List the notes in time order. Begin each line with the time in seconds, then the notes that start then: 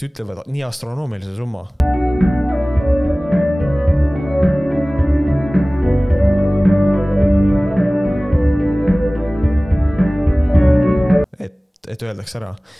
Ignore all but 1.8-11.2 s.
Already playing: B1 A3 B3 D4 F#5
1.94 F#4, closed hi-hat
2.21 B1 D4 F#5, snare, closed hi-hat
2.48 E4 D5, closed hi-hat
2.76 D4 C#5, kick, closed hi-hat
3.04 E2 E4 D5, closed hi-hat
3.32 D4 D5, snare, closed hi-hat
3.60 C#2 B3 C#5, closed hi-hat
3.87 D2 C#4 D4 E4 F#4 C#5, kick, closed hi-hat
4.15 F#4, closed hi-hat
4.43 D2 D4, snare, closed hi-hat
4.70 E4, closed hi-hat
4.98 D4, kick, closed hi-hat
5.26 C#2 E4, closed hi-hat
5.54 D4, snare, closed hi-hat
5.82 F#1 B3 B4, closed hi-hat
6.10 G1 G3 D4 A4 B4 D5, kick, closed hi-hat
6.38 F#4, closed hi-hat
6.65 G1 D4, snare, closed hi-hat
6.69 D5
6.93 E4 B4, closed hi-hat
7.10 D5
7.21 D4, kick, closed hi-hat
7.49 B1 E4, closed hi-hat
7.66 E5
7.77 D4 D5, snare, closed hi-hat
8.05 G1 B3, closed hi-hat
8.20 C#5
8.32 A1 A3 D4 G4 B4, kick, closed hi-hat
8.60 E4, closed hi-hat
8.88 A1 D4, snare, closed hi-hat
9.15 E4, closed hi-hat
9.43 D4, kick, closed hi-hat
9.71 G1 E4, kick, closed hi-hat
9.99 D4, snare, closed hi-hat
10.26 A1 B3, kick, closed hi-hat
10.49 D5
10.53 B1 B2 F#3 A3 D4 F#4 C#5, kick, crash, ride
10.81 D4 F#4 C#5
10.86 A3
10.96 B1
11.10 D4 A4 D5, snare, ride, tambourine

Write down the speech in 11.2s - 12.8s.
et, et öeldakse ära.